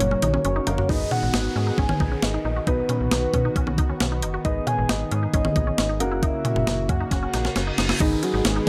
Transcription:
Already playing: C#3 A#3 C#4 F#4 A#4 C#5
0.00 F#1 C#4, closed hi-hat, high tom
0.11 C#4, high tom
0.22 A#1 D#4, closed hi-hat, mid tom
0.34 C#4, mid tom
0.45 F#1 C#4 C#5, closed hi-hat
0.56 D#4
0.67 F#1 A#3 C#4 D#4 F#4 A#4, closed hi-hat, floor tom
0.78 F#4, floor tom
0.89 G#1 D#3 B3 D#4 G#4 B4 D#5, kick, downlifter
1.11 C#4 F#5, mid tom
1.23 G#1
1.34 G#1 D#4, snare
1.56 G#2 C#4
1.67 D#4
1.78 G#1 C#4 G#5, kick
1.89 C#4, mid tom
2.00 A#1 D#4, kick
2.12 C#4
2.22 G#1 C#4 D#5, snare
2.34 D#4
2.45 A#1 D#4
2.56 F#4
2.67 B1 D#3 B3 D#4 F#4 B4, kick, closed hi-hat
2.89 C#4, closed hi-hat, mid tom
3.01 B1
3.11 B1 D#4, snare, closed hi-hat
3.34 B2 C#4, kick, closed hi-hat
3.45 D#4
3.56 B1 C#4, kick, closed hi-hat
3.67 C#4, mid tom
3.78 C#2 D#4, kick, closed hi-hat
3.89 C#4
4.00 B1 C#4, snare, closed hi-hat
4.12 D#4
4.22 F#1 D#4, closed hi-hat
4.34 F#4
4.45 G#1 B3 D#4 G#4 B4 D#5, kick, closed hi-hat
4.67 C#4 G#5, closed hi-hat, mid tom
4.78 G#1
4.89 G#1 D#4 D#5, snare, closed hi-hat
5.11 G#2 C#4, closed hi-hat
5.23 D#4
5.33 G#1 C#4 D#5, kick, closed hi-hat
5.45 C#4, mid tom
5.56 A#1 D#4, kick, closed hi-hat
5.67 C#4
5.78 G#1 C#4, snare, closed hi-hat
5.89 D#4
6.00 F#1 C#3 A#3 C#4 D#4 F#4 A#4 F#5, closed hi-hat
6.11 E4
6.22 D#4 E5, kick, closed hi-hat
6.45 C#4, closed hi-hat, mid tom
6.56 F#1, mid tom
6.67 F#1 D#4, snare, closed hi-hat
6.89 F#2 C#4 F#5, kick, closed hi-hat
7.00 D#4
7.11 F#1 C#4 F#5, kick, snare, closed hi-hat, reverse cymbal
7.23 C#4
7.34 A#1 D#4, snare, closed hi-hat
7.45 C#4, snare
7.56 F#1 C#4, snare, closed hi-hat
7.67 D#4
7.78 F#1 D#4, snare, closed hi-hat
7.89 E4, snare
8.00 G#1 D#3 B3 D#4 G#4 B4, kick, closed hi-hat, downlifter
8.23 C#4 F#4, closed hi-hat
8.34 G#1 D#4
8.45 G#1 C#4 G#4, snare, closed hi-hat
8.56 D#4

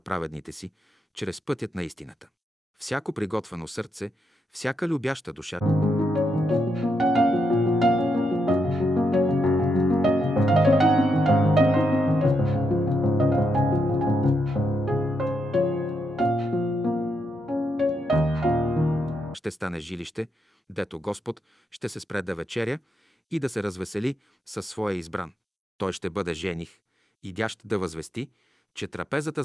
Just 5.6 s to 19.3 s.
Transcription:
Already playing: G#2 C3 D#3 C4 D#4 D#5
5.66 D#3
5.82 G#3
5.99 D#4
6.15 C#5
6.33 D#3
6.49 A#2 C#5
6.67 F3
6.83 A#3
7.00 C#4 F#5
7.15 A#3 F5
7.33 F3
7.50 A#2
7.66 F3
7.81 A#3 F5
7.98 C#4
8.14 A#3
8.31 F3
8.47 F#2 D#5
8.64 C#3
8.80 F#3
8.96 A#3
9.12 F#3 C#5
9.29 C#3
9.43 F#2
9.59 C#3
9.75 F#3
9.90 A#3
10.04 F#3 D#5
10.21 C#3
10.36 G#2
10.48 D#3 F5
10.56 D#5
10.65 C4 C#5
10.72 D#5
10.80 D#4 F#5
10.98 C4
11.13 D#3
11.26 G#2 F5
11.44 D#3
11.57 C4 D#5
11.74 D#4 C5
11.92 C4
12.07 D#3
12.21 C#2 C#5
12.39 G#2
12.55 C#3
12.71 F3
12.87 C#3
13.03 G#2
13.20 C#2 D#5
13.32 F5
13.38 G#2
13.55 C#3 G#5
13.72 F3
13.89 C#3
14.01 G#5
14.07 G#2
14.24 C#2
14.56 G#2
14.87 C#3 G#4
15.20 C5
15.54 F3 C#5
16.19 A#2 F5
16.53 F3
16.84 A#3
17.48 C#4
17.79 C#5
18.10 D#2 D#5
18.42 A#2 F5
18.76 D#3

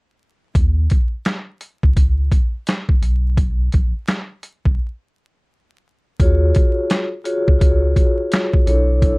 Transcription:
0.55 D#2, kick, closed hi-hat
0.90 kick, closed hi-hat
1.25 snare, closed hi-hat
1.61 closed hi-hat
1.83 C#2, kick
1.97 C#2, kick, closed hi-hat
2.32 kick, closed hi-hat
2.67 snare, closed hi-hat
2.89 kick
3.02 B1, closed hi-hat
3.37 kick, closed hi-hat
3.72 A#1, kick, closed hi-hat
4.08 snare, closed hi-hat
4.43 closed hi-hat
4.65 B1, kick
6.20 D#2 F4 F#4 G#4 C#5, kick, closed hi-hat
6.55 kick, closed hi-hat
6.90 snare, closed hi-hat
7.24 F4 F#4 G#4 C#5, closed hi-hat
7.48 C#2, kick
7.59 C#2 F4 F#4 G#4 C#5, kick, closed hi-hat
7.96 kick, closed hi-hat
8.32 snare, closed hi-hat
8.53 kick
8.66 B1 D4 E4 A4 C#5, closed hi-hat
9.02 D4 E4 A4 C#5, kick, closed hi-hat

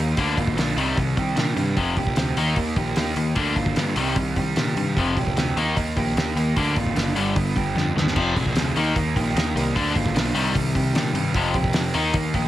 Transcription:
Already playing: D#2 D#3 A#3 D#4 G4
0.00 A#3
0.17 D2 D3 A#3 D4, kick, open hi-hat
0.37 G#1 D3 A#3 F4, kick, open hi-hat
0.47 kick
0.56 A#1 D3 A#3 D4, snare, open hi-hat
0.76 C2 C3 D#3 G3, open hi-hat
0.97 C2 C3 D#3 G3, kick, open hi-hat
1.17 C2 C3 D#3 G4, kick, open hi-hat
1.36 A#2 C3 D#3 D4, snare, open hi-hat
1.56 G2 C3 D#3 G3, open hi-hat
1.76 F1 F2 C3 F3, kick, open hi-hat
1.96 A#1 F2 C3 G4, kick, open hi-hat
2.07 kick
2.16 D2 F2 C3 C4, snare, open hi-hat
2.37 D#2 D#3 A#3 D#4, open hi-hat
2.56 D#2 D#3 A#3, kick, open hi-hat
2.76 A#1 D#3 A#3 G4, kick, open hi-hat
2.96 D#2 D#3 A#3 D#4, snare, open hi-hat
3.16 D#2 D#3 A#3, open hi-hat
3.36 D2 D3 A#3 D4, kick, open hi-hat
3.56 G#1 D3 A#3 F4, kick, open hi-hat
3.66 kick
3.76 G2 D3 A#3 D4, snare, open hi-hat
3.96 C2 C3 D#3 G3, open hi-hat
4.16 C2 C3 D#3 G3, kick, open hi-hat
4.36 C2 C3 D#3 G4, kick, open hi-hat
4.56 A#2 C3 D#3 D4, snare, open hi-hat
4.76 G2 C3 D#3 G3, open hi-hat
4.97 F1 F2 C3 F3, kick, open hi-hat
5.17 A#1 F2 C3 G4, kick, open hi-hat
5.27 kick
5.35 D2 F2 C3 C4, snare, open hi-hat
5.56 D#2 D#3 A#3 D#4, open hi-hat
5.77 D#2 D#3 A#3, kick, open hi-hat
5.97 A#1 D#3 A#3 G4, kick, open hi-hat
6.16 D#2 D#3 A#3 D#4, snare, open hi-hat
6.35 D#2 D#3 A#3, open hi-hat
6.56 D2 D3 A#3 D4, kick, open hi-hat
6.76 G#1 D3 A#3 F4, kick, open hi-hat
6.87 kick
6.95 F#1 D3 A#3 D4, snare, open hi-hat
7.15 G1 G2 D3 G3, open hi-hat
7.35 G1 G2 D3 B3, kick, open hi-hat
7.56 G1 G2 D3 G4, kick, open hi-hat
7.75 F2 G2 D3 D4, snare
7.96 D#2 G2 D3 B3, snare
8.07 snare
8.15 F1 F2 C3 F3, kick, crash
8.36 A#1 F2 C3 G#4, kick, open hi-hat
8.46 kick
8.54 D2 F2 C3 C4, snare, open hi-hat
8.76 D#2 D#3 A#3 D#4, open hi-hat
8.96 D#2 D#3 A#3, kick, open hi-hat
9.16 A#1 D#3 A#3 G4, kick, open hi-hat
9.35 D#2 D#3 A#3 D#4, snare, open hi-hat
9.55 C2 D#3 A#3, open hi-hat
9.75 D2 D3 A#3 D4, kick, open hi-hat
9.95 G#1 D3 A#3 F4, kick, open hi-hat
10.06 kick
10.15 B1 D3 A#3 D4, snare, open hi-hat
10.34 C2 C3 D#3 G3, open hi-hat
10.55 C2 C3 D#3 G3, kick, open hi-hat
10.75 C2 C3 D#3 G4, kick, open hi-hat
10.94 A#2 C3 D#3 D4, snare, open hi-hat
11.13 G2 C3 D#3 G3, open hi-hat
11.34 F1 F2 C3 F3, kick, open hi-hat
11.54 A#1 F2 C3 G4, kick, open hi-hat
11.64 kick
11.73 F2 C3 C4, snare, open hi-hat
11.94 D#2 D#3 A#3 D#4, open hi-hat
12.13 D#2 D#3 A#3, kick, open hi-hat
12.34 A#1 D#3 A#3 G4, kick, open hi-hat

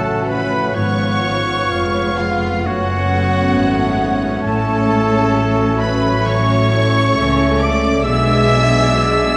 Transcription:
Already playing: A1 F#2 A2 C#3 F#3 A3 C#4 F#4 A4 C#5 F#5 A5
0.05 C#6
0.28 F3 B4 F#5 B5
0.52 C#5
0.75 G#1 G#2 B3 F4 C#5 C#6
1.00 C#4
1.23 B4
1.71 F1 F2 G#3 F4 F5
1.96 B5
2.18 G#3 F4 F5
2.44 B4
2.64 F#1 F#2 A3 C#4 F#4 C#5 F#5
2.90 C#4
3.11 B3 A4
3.34 C#5
3.55 G#1 G#2 A3 F#5
3.78 A5
4.00 F#5
4.22 A4
4.43 A1 A2 A3 C#4 A4 A5
4.67 C#4
4.89 G#3 A4
5.11 C#5
5.34 F#3 E5
5.57 A5
5.79 B4 E5 B5
6.03 A4
6.26 E3 A3 C#4 C#5 C#6
6.50 C#4
6.73 E4 A4
7.17 C#2 C#3 E3 A4 E5
7.40 A5
7.60 A3 D5 E5 D6
7.83 A4
8.04 B1 B2 G#3 D4 G#4 D5 E5 E6
8.27 D4
8.49 F#3 G#4
8.73 D5
8.94 G#3 E5
9.18 G#5

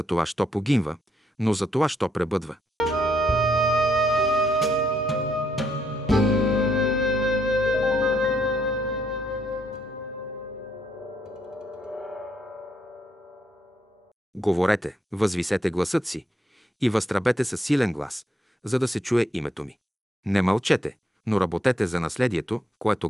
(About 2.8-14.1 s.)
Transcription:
Already playing: D#2 D#3 A#3 C#4 D#4 F4
2.86 snare
2.91 D#5
3.27 A#2, brush sweep
4.18 G4
4.61 A#4, hi-hat pedal, mid tom
5.09 C5, mid tom
5.58 C#5, mid tom
6.09 G#1 G#2 G#3 A#3 C4 G4 A4 C5, kick, ride
7.15 cymbal swell
7.66 A#4
7.74 D#5
7.83 G5
7.91 A#5
8.02 D#6
8.13 G6
8.24 A#6

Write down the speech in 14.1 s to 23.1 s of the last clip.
Говорете, възвисете гласът си и възтрабете със силен глас, за да се чуе името ми. Не мълчете, но работете за наследието, което